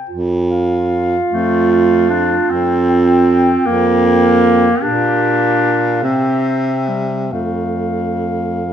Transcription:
0.09 F2 F4
0.51 F5
1.32 F2 A3
1.71 F5
2.10 D4
2.49 F2 C4 G5
2.90 G5
3.65 F2 A#3 A#4
4.06 G5
4.82 A#2 D4 G4 F5
6.02 C3 C4 G4 E5
6.88 G3
7.31 F2 A3 A4 F5

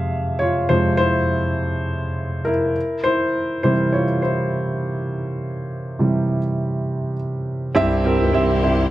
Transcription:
Already playing: F2 C3 G#3 G#4 E5 F5
0.39 F4 C#5
0.69 F2 C3 G#3 F4 C5
0.97 E4 C5
2.45 E4 A#4
3.04 E4 C5
3.63 C3 E3 G3 E4 C5
3.93 F4 C#5
4.22 E4 C5
5.99 C3 E3 G3
7.75 C2 G2 C3 C4 E4 G4 E5
8.04 C4 E4 G4 A#4
8.20 C#2
8.33 C2 C4 E4 G4 E5
8.62 C4 E4 G4 E5

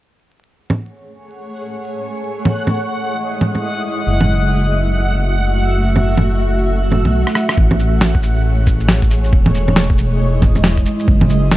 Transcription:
0.56 A3 G#4 C#5 F#5
0.70 low bongo
2.32 G#3 E4 D#5
2.45 low bongo
2.67 low bongo
3.41 low bongo
3.55 low bongo
4.07 F#1 A3 F#4 E5
4.21 low bongo
5.17 F#1
5.82 F#1
5.96 low bongo
6.17 low bongo
6.48 F#1
6.69 F#1
6.92 low bongo
7.05 B1, low bongo
7.27 cross-stick
7.35 cross-stick
7.49 cross-stick
7.57 A1 A3 G#4 C#5, kick
7.71 low bongo
7.79 shaker
8.01 snare
8.15 kick
8.23 shaker
8.67 A1, kick, shaker
8.80 shaker
8.89 snare
9.02 kick, shaker
9.11 shaker
9.24 shaker
9.32 E1 G#3 E4 D#5, kick
9.46 low bongo
9.55 shaker
9.68 low bongo
9.76 snare
9.90 kick
9.98 E1, shaker
10.20 E1
10.42 kick, low bongo, shaker
10.55 low bongo, shaker
10.64 snare
10.77 kick, shaker
10.86 shaker
10.99 shaker
11.08 F#1 A3 F#4 E5, kick
11.21 low bongo
11.30 shaker
11.51 snare

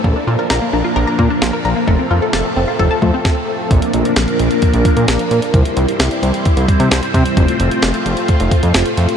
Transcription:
0.04 A#1 F3 A#3 D4 A#4, kick
0.16 D4
0.27 A#2 F4
0.39 A#4
0.50 A#1 A#5, snare
0.62 A#3
0.73 A#1 D4
0.85 F4
0.96 A#1 A#4
1.07 A#5
1.19 A#2 A#3, kick
1.30 D4
1.42 A#1 F4, snare
1.53 A#4
1.65 A#1 A#5
1.76 A#3
1.88 F1 A3 C4 A4, kick
1.99 C4
2.11 F2 F4
2.22 A4
2.33 F1 A5, snare
2.45 A3
2.56 F1 C4
2.68 F4
2.79 F1 A4, kick
2.91 A5
3.02 F2 A3, kick
3.14 C4
3.25 kick, snare
3.71 A#1 F3 A#3 D4 A#4, kick, closed hi-hat
3.82 closed hi-hat
3.93 A#1, closed hi-hat
4.05 closed hi-hat
4.16 A#1, snare, closed hi-hat
4.28 closed hi-hat
4.39 A#1, closed hi-hat
4.51 closed hi-hat
4.62 kick, closed hi-hat
4.74 A#1, closed hi-hat
4.85 kick, closed hi-hat
4.97 A#2, closed hi-hat
5.08 A#1, snare, closed hi-hat
5.19 closed hi-hat
5.31 A#2, closed hi-hat
5.42 closed hi-hat
5.54 C2 G3 C4 E4 C5, kick, closed hi-hat
5.65 closed hi-hat
5.77 C2, closed hi-hat
5.88 closed hi-hat
6.00 C2, snare, closed hi-hat
6.11 closed hi-hat
6.22 C2, closed hi-hat
6.34 closed hi-hat
6.45 kick, closed hi-hat
6.57 C2, closed hi-hat
6.68 kick, closed hi-hat
6.80 C3, closed hi-hat
6.91 C2, snare, closed hi-hat
7.03 closed hi-hat
7.14 C3, kick, closed hi-hat
7.26 closed hi-hat
7.37 F1 A3 F4, kick, closed hi-hat
7.48 closed hi-hat
7.60 F1, closed hi-hat
7.71 closed hi-hat
7.82 F1, snare, closed hi-hat
7.94 closed hi-hat
8.06 F1, closed hi-hat
8.17 closed hi-hat
8.28 kick, closed hi-hat
8.40 F1, closed hi-hat
8.51 kick, closed hi-hat
8.63 F2, closed hi-hat
8.74 F1, snare, closed hi-hat
8.86 closed hi-hat
8.97 F2, closed hi-hat
9.09 closed hi-hat

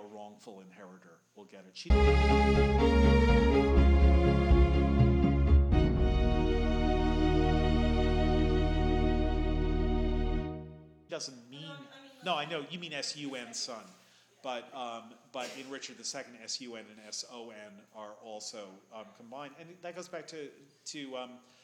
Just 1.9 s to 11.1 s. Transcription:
Already playing: C#2 G#3 C#4 G#4 C#5 G#5
2.06 C#2 F3 C#4 G#4 F5
2.31 C#2 C#3 G#3 C#4 G#4 F5
2.54 C#2 C#3 C#4 G#4 F5, taiko
2.78 C#2 A#3 C#4 G#4 A#4 F5 A#5
3.02 C#3 G#3 C#4 G#4 F5
3.27 C#2 C#3 C#4 G#4 F5, taiko
3.52 C#2 G#3 C#4 G#4 F5 G#5, taiko mid
3.77 C#2 C#3 F3 C#4 F4 G#4 F5, taiko
4.01 C#2 F3 C#4 G#4 F5
4.25 C#2 C#3 G#3 C#4 G#4 F5
4.49 C#2 C#3 C#4 G#4 F5, taiko
4.73 C#2 C#4 G#4 F5
4.98 C#3 G#3 C#4 G#4 F5, taiko mid
5.22 C#2 C#3 C#4 G#4 F5, taiko high
5.47 C#2 C#4 G#4 F5, taiko low
5.71 D#1 D#2 A#3 D#4 F#4 A#4 D#5 F#5, taiko, impact
5.96 D#1 D#2 D#4 F#4 D#5 F#5, taiko

